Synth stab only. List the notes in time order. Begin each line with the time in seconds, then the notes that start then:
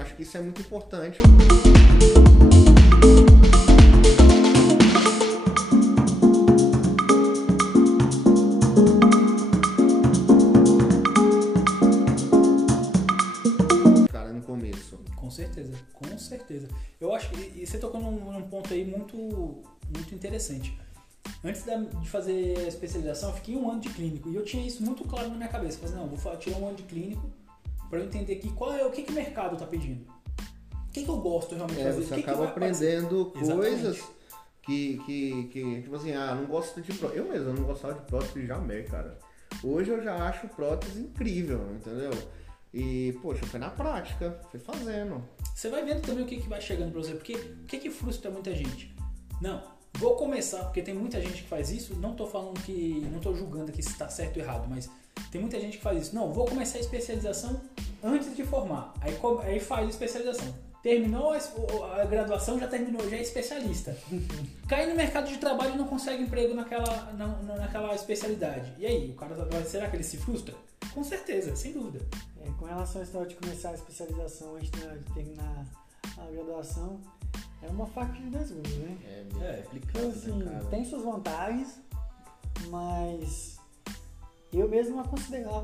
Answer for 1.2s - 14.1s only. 1.65 A3 C4 D#4 F4
2.15 A3 C4 D#4 F4
2.41 A3 C4 D#4 F4
3.02 A3 C4 D#4 A4
3.68 A3 C4 D#4 F4
4.19 A3 C4 D#4 F4
5.71 G#3 A#3 C#4 F4
6.22 G#3 A#3 C#4 F4
6.48 G#3 A#3 C#4 F4
7.09 G#3 A#3 C#4 G#4
7.75 G#3 A#3 C#4 F4
8.26 G#3 A#3 C#4 F4
8.77 G#3 A#3 C#4 G#4
9.02 G#3 A#3 C#4 F4
9.78 G#3 A#3 C#4 F4
10.29 G#3 A#3 C#4 F4
10.54 G#3 A#3 C#4 F4
11.16 G#3 A#3 C#4 G#4
11.82 G#3 A#3 C#4 F4
12.32 G#3 A#3 C#4 F4
13.85 F#3 A#3 C#4 D#4